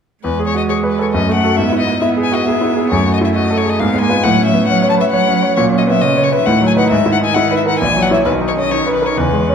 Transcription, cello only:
0.24 1.15 G#3 soft
1.14 1.58 A3 soft
1.58 2.02 B3 soft
2.02 2.46 B3 soft
2.47 2.93 B3 soft
2.92 3.82 A3 soft
3.81 4.24 B3 soft
4.24 4.67 F#3 soft
4.69 5.12 F#3 soft
5.14 5.57 F#3 soft
5.57 6.03 F#3 soft
6.01 6.46 C#3 soft
6.46 7.82 D#3 soft
7.80 8.25 E3 soft
8.26 9.18 D#3 soft
9.16 9.42 C#3 soft
9.41 9.55 E3 soft

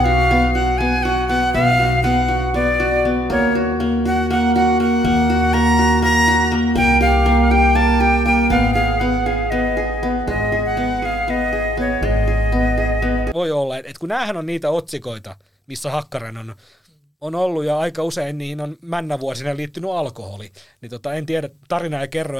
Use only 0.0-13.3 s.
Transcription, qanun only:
0.00 0.30 B3 medium
0.00 0.11 G4 medium
0.05 0.55 F#4 medium
0.31 0.80 B3 medium
0.55 1.05 F#4 medium
0.80 1.29 B3 medium
1.05 1.79 F#4 medium
1.29 1.54 B3 medium
1.54 2.04 B3 medium
1.79 2.28 F#4 medium
2.04 2.54 B3 medium
2.28 2.79 F#4 medium
2.54 3.05 B3 medium
2.80 3.55 F#4 medium
3.05 3.36 B3 medium
3.30 3.80 A#3 medium
3.55 4.05 F#4 medium
3.80 4.30 A#3 medium
4.05 4.55 F#4 medium
4.30 4.79 A#3 medium
4.56 5.29 F#4 medium
4.80 5.04 A#3 medium
5.05 5.54 A#3 medium
5.30 5.78 F#4 medium
5.54 6.02 A#3 medium
5.79 6.27 F#4 medium
6.02 6.51 A#3 medium
6.28 7.07 F#4 medium
6.52 6.75 A#3 medium
6.75 7.25 A#3 medium
7.01 7.51 G4 medium
7.26 7.75 A#3 medium
7.51 8.00 G4 medium
7.75 8.25 A#3 medium
8.00 8.81 G4 medium
8.26 8.56 A#3 medium
8.50 9.01 B3 medium
8.75 9.26 G#4 medium
9.01 9.51 B3 medium
9.26 9.77 G#4 medium
9.52 10.02 B3 medium
9.77 10.52 G#4 medium
10.03 10.77 B3 medium
10.27 12.01 G#3 medium
10.52 11.02 G#4 medium
10.77 11.27 B3 medium
11.02 11.52 G#4 medium
11.28 11.77 B3 medium
11.53 12.27 G#4 medium
11.77 12.52 B3 medium
12.03 13.32 G#3 medium
12.28 12.77 G#4 medium
12.52 13.02 B3 medium
12.78 13.26 G#4 medium
13.02 13.32 B3 medium
13.27 13.32 G#4 medium

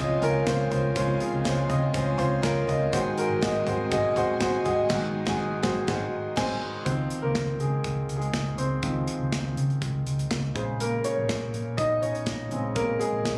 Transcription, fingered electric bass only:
0.00 0.18 C#2 loud
0.23 0.43 C#2 loud
0.47 0.67 C#2 loud
0.71 0.92 C#2 loud
0.96 1.16 C#2 medium
1.33 1.43 C#2 medium
1.45 1.66 C#2 medium
1.70 1.90 C#3 medium
1.94 2.15 C#2 medium
2.19 2.39 C#2 loud
2.43 2.64 C#2 loud
2.68 2.88 C#2 medium
2.93 3.13 G#1 medium
3.29 3.40 G#1 medium
3.42 3.62 G#1 loud
3.66 3.93 G#2 medium
3.92 4.12 G#1 loud
4.15 4.36 G#1 loud
4.41 4.61 G#1 loud
4.66 4.86 G#1 loud
4.90 5.06 G#1 medium
5.27 5.43 G#1 loud
5.63 5.80 G#1 loud
5.88 6.05 G#1 loud
6.37 6.54 G#1 loud
6.86 7.06 C#2 medium
7.23 7.33 C#2 medium
7.59 7.80 C#3 medium
7.85 8.05 C#2 medium
8.09 8.29 C#2 medium
8.33 8.54 C#2 medium
8.58 8.78 C#2 medium
8.83 9.03 C#2 medium
9.19 9.30 C#2 medium
9.57 9.83 C#3 medium
9.82 10.02 C#2 medium
10.06 10.26 C#2 medium
10.56 10.96 A#1 medium
11.18 11.27 A#1 medium
11.29 11.49 A#1 medium
11.54 11.74 A#2 medium
11.78 11.98 A#1 medium
12.03 12.23 A#1 medium
12.27 12.47 A#1 medium
12.52 12.72 A#1 medium
12.76 12.96 A#1 medium
13.13 13.23 A#1 medium
13.25 13.37 A#1 medium

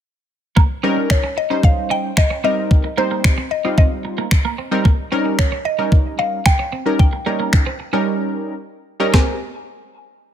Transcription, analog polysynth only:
0.83 1.21 G3 medium
0.83 1.21 C#4 medium
0.83 1.22 D#4 medium
0.83 1.22 A#4 loud
1.50 2.11 G3 medium
1.50 2.11 C#4 medium
1.50 2.11 D#4 medium
1.50 2.11 C5 medium
2.44 2.87 G3 medium
2.44 2.87 C4 medium
2.44 2.87 D#4 medium
2.44 2.87 A#4 medium
2.97 3.36 G3 medium
2.97 3.36 C4 medium
2.97 3.36 D#4 medium
2.97 3.36 C5 medium
3.64 4.25 G3 medium
3.64 4.26 C4 medium
3.64 4.26 D#4 medium
3.64 4.26 F4 medium
4.71 4.85 G3 medium
4.71 4.85 C4 medium
4.71 4.85 D#4 medium
4.71 4.85 A#4 loud
5.12 5.50 G3 medium
5.12 5.50 C#4 medium
5.12 5.50 D#4 medium
5.12 5.50 A#4 loud
5.78 6.40 G3 medium
5.78 6.40 C#4 medium
5.78 6.40 D#4 medium
5.78 6.40 A#4 medium
6.86 7.09 G3 medium
6.86 7.09 C#4 medium
6.86 7.09 D#4 medium
6.86 7.09 A#4 medium
7.26 7.64 G3 medium
7.26 7.64 C#4 medium
7.26 7.64 D#4 medium
7.26 7.64 A#4 medium
7.93 8.54 G3 medium
7.93 8.54 C#4 medium
7.93 8.54 D#4 medium
7.93 8.54 A#4 medium
9.00 9.13 G3 loud
9.00 9.13 C#4 medium
9.00 9.14 D#4 medium
9.00 9.12 A#4 loud
9.14 9.39 G#3 medium
9.14 9.39 C4 medium
9.14 9.39 G4 medium
9.14 9.39 A#4 medium

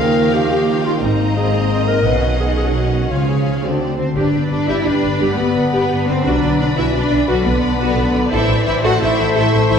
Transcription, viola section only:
0.00 1.00 A#3 medium
1.03 2.06 C4 soft
2.07 3.61 C#4 soft
3.64 3.99 A3 soft
4.16 4.33 G4 soft
4.16 6.21 B4 soft
4.34 4.41 G4 soft
4.51 4.58 D4 soft
4.68 4.85 G4 medium
4.86 4.93 G4 soft
5.03 5.10 D4 soft
5.20 5.37 G4 soft
5.38 5.45 G4 soft
5.56 5.63 D4 soft
5.72 5.88 G4 medium
5.90 5.97 G4 soft
6.07 6.14 D4 soft
6.25 6.41 F#4 medium
6.25 8.28 B4 soft
6.43 6.50 F#4 soft
6.60 6.67 D4 soft
6.78 6.93 F#4 medium
6.94 7.01 F#4 soft
7.11 7.18 D4 medium
7.27 7.44 F#4 medium
7.45 7.52 F#4 soft
7.62 7.69 D4 soft
7.80 7.96 F#4 medium
7.97 8.04 F#4 medium
8.14 8.21 D4 medium
8.31 8.47 A4 medium
8.31 9.78 C5 medium
8.48 8.55 A4 medium
8.66 8.73 E4 medium
8.84 8.99 A4 medium
9.01 9.08 A4 medium
9.18 9.25 E4 medium
9.35 9.51 A4 medium
9.52 9.60 A4 medium
9.69 9.77 E4 medium

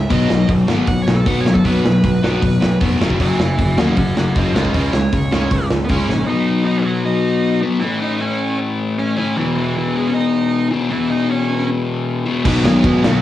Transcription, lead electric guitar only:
0.00 0.11 E5 loud
0.12 0.49 D#5 medium
0.88 1.00 F#5 loud
1.02 1.14 C#5 loud
1.15 1.27 A4 medium
1.27 1.39 F#5 loud
1.41 1.52 C#5 loud
1.53 1.65 A4 medium
1.66 2.78 B4 loud
3.21 3.39 E5 loud
3.21 3.39 G#5 loud
3.40 3.57 E5 medium
3.40 3.58 G#5 medium
3.60 3.77 E5 medium
3.60 3.78 G#5 medium
3.78 3.96 A#4 medium
3.78 3.97 F#5 loud
3.97 4.15 A#4 medium
3.97 4.17 F#5 medium
4.18 4.35 A#4 medium
4.18 4.36 F#5 loud
4.36 4.54 F#4 medium
4.36 4.54 D#5 medium
4.55 4.73 B4 medium
4.55 4.74 D#5 medium
4.75 4.93 B4 medium
4.75 4.94 D#5 medium
4.94 5.69 C#5 loud
5.85 5.90 B3 medium
5.90 6.08 C#4 medium
5.90 6.08 C#5 medium
6.10 6.26 C#4 medium
6.10 6.28 C#5 medium
6.26 6.64 D#4 loud
6.26 6.64 D#5 medium
6.65 6.85 D#4 loud
6.65 6.84 D#5 medium
6.84 7.04 F#3 medium
6.84 7.04 F#4 loud
7.04 7.63 D#4 loud
7.04 7.59 D#5 medium
7.80 8.00 E3 medium
7.80 8.01 E4 loud
8.01 8.21 D#4 medium
8.01 8.20 D#5 medium
8.21 8.57 C#4 medium
8.21 8.58 C#5 medium
8.99 9.17 C#4 medium
8.99 9.16 C#5 medium
9.17 9.38 C#4 medium
9.17 9.35 C#5 medium
9.37 9.55 E3 medium
9.37 9.57 E4 loud
9.56 9.74 E3 medium
9.56 9.77 E4 medium
9.77 9.94 E3 medium
9.77 9.96 E4 loud
9.95 10.06 G#3 medium
9.95 10.08 G#4 loud
10.06 10.14 C#4 medium
10.14 10.69 D#4 loud
10.14 10.68 D#5 medium
10.91 11.09 E3 medium
10.91 11.12 E4 loud
11.10 11.32 D#4 medium
11.10 11.28 D#5 medium
11.31 11.69 C#4 medium
11.31 11.66 C#5 medium
12.65 13.00 G#3 medium
12.65 13.04 G#4 loud
13.04 13.22 F#3 medium
13.04 13.22 F#4 loud

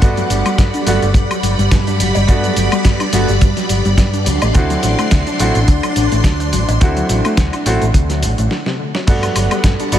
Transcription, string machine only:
0.00 4.23 G3 medium
0.00 8.47 D5 medium
0.00 8.47 F#5 medium
0.00 4.23 B5 medium
4.27 8.48 D4 medium
4.27 8.48 C6 medium
9.08 9.99 G3 medium
9.08 9.99 D5 medium
9.08 9.99 F#5 medium
9.08 9.99 B5 loud

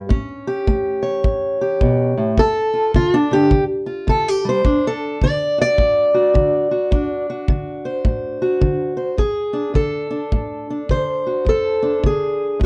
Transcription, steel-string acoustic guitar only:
0.00 0.10 G2 medium
0.09 0.62 A2 medium
0.09 2.35 C#4 medium
0.47 1.60 G4 medium
0.67 1.20 A3 medium
1.03 2.35 C#5 medium
1.24 1.77 A2 medium
1.61 2.36 G4 medium
1.81 2.17 B2 medium
2.17 2.38 A2 medium
2.38 2.90 G2 medium
2.38 2.95 A4 loud
2.74 2.94 F4 soft
2.96 3.30 D3 medium
2.96 3.14 F4 loud
3.14 3.33 D4 medium
3.31 3.50 D3 soft
3.31 3.64 G4 loud
3.51 4.04 D3 medium
3.86 4.28 F4 soft
4.07 4.60 D3 medium
4.07 4.28 A4 loud
4.28 4.47 G4 loud
4.45 4.65 G3 medium
4.49 4.85 C5 medium
4.65 5.17 D2 medium
4.65 6.92 D4 medium
4.87 5.23 A4 loud
5.23 5.75 D3 medium
5.23 5.60 D5 loud
5.58 6.14 F#4 soft
5.58 7.30 D5 loud
5.78 6.31 A2 medium
6.14 6.71 F#4 soft
6.34 6.87 D3 medium
6.71 7.29 F#4 soft
6.91 7.44 D2 medium
6.91 9.16 D4 medium
7.30 8.41 F#4 soft
7.50 8.01 D3 medium
7.85 8.96 C5 medium
8.05 8.58 A2 medium
8.42 9.17 F#4 soft
8.61 9.14 D3 medium
8.97 9.16 C5 medium
9.17 9.71 D2 medium
9.17 9.75 G#4 medium
9.53 10.10 D4 soft
9.74 10.27 D3 medium
9.74 11.25 A4 medium
10.10 10.70 D4 soft
10.32 10.85 A2 medium
10.70 11.82 D4 soft
10.91 11.43 D3 medium
10.91 12.04 C5 loud
11.27 11.48 F#4 soft
11.45 11.99 D2 medium
11.49 12.05 A4 medium
11.82 12.65 D4 soft
12.03 12.56 D3 medium
12.03 12.62 G#4 medium
12.60 12.65 A2 medium

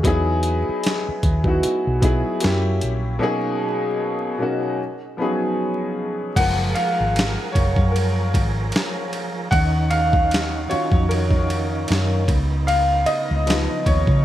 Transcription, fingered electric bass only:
0.05 0.62 E2 medium
0.69 muted fingered electric bass stroke soft
1.09 muted fingered electric bass stroke soft
1.24 1.60 D#2 medium
1.65 muted fingered electric bass stroke soft
1.87 2.22 B1 medium
2.44 2.79 F#2 loud
2.83 3.18 A#1 medium
6.38 6.73 F#1 loud
7.00 7.35 G#1 medium
7.56 7.76 F#1 medium
7.77 8.37 F#2 medium
8.35 8.71 G#1 medium
9.53 10.67 D#2 loud
10.72 muted fingered electric bass stroke soft
10.93 11.85 F2 medium
11.90 12.26 F#2 medium
12.29 13.04 C#2 loud
13.31 13.66 C#2 loud
13.88 14.07 D#2 medium
14.08 14.24 C#3 medium

